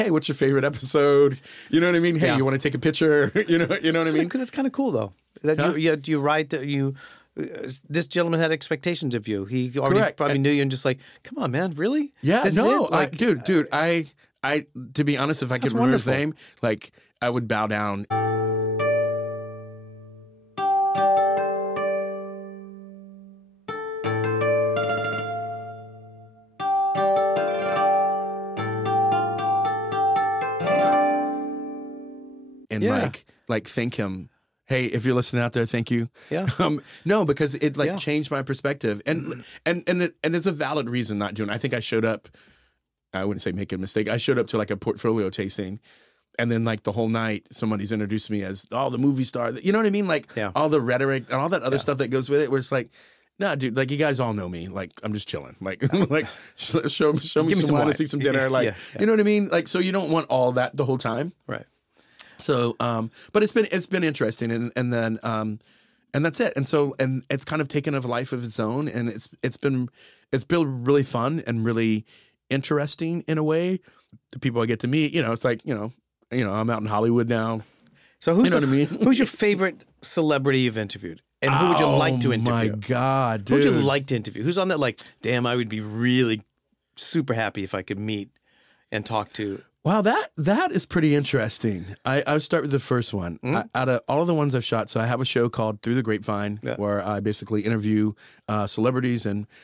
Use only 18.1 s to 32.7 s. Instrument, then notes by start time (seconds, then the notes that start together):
guzheng
Already playing: A2 G4 A4
18.79 D5
20.57 G4
20.95 G3 G4
21.17 A4
21.37 C5
21.76 D5
23.68 A4
24.04 A2 A4
24.24 C5
24.41 D5
24.76 F5
24.83 F5
24.89 F5
24.97 F5
25.04 F5
25.12 F5
25.18 F5
26.60 G4
26.95 G3 G4
27.16 A4
27.36 F4 C5
27.48 C6 D6
27.54 A5
27.59 F5 G5
27.65 C5 D5
27.72 A4
27.76 G4 D5
28.57 A2 A4
28.85 G4
29.12 F4
29.38 G4
29.65 A4
29.92 G4
30.16 A4
30.41 C5
30.60 F3 G3
30.66 A3 D5
30.71 C4 D4
30.79 F4 G4
30.84 A4 C5
30.92 D5